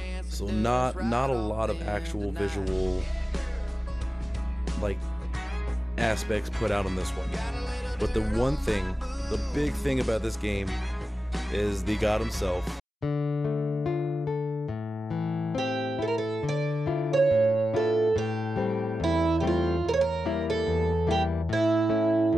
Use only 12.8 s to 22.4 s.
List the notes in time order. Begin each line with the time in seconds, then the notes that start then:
13.03 D3
13.45 A3
13.86 F4
14.27 A4
14.68 A2
15.10 E3
15.55 C4 G4
15.99 E4 A4
16.08 A#4
16.18 A4
16.43 D3
16.49 D5
16.86 D4 E4 F4
17.13 C#5
17.31 A2
17.73 D4 E4 F4 A4
18.16 A2 G4
18.56 G3 A3 C4
19.00 E2 E4
19.40 G3 A3 C4 G4
19.47 F4
19.89 A#4
19.93 C#5
20.01 A#4
20.25 G3 A#3 E4
20.50 A4
20.67 E2
21.07 G3 A#3 E4 G4
21.49 A2 E4
21.89 A3 C#4 E4
22.33 E2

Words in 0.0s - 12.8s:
So not not a lot of actual visual like aspects put out on this one. But the one thing, the big thing about this game is the god himself,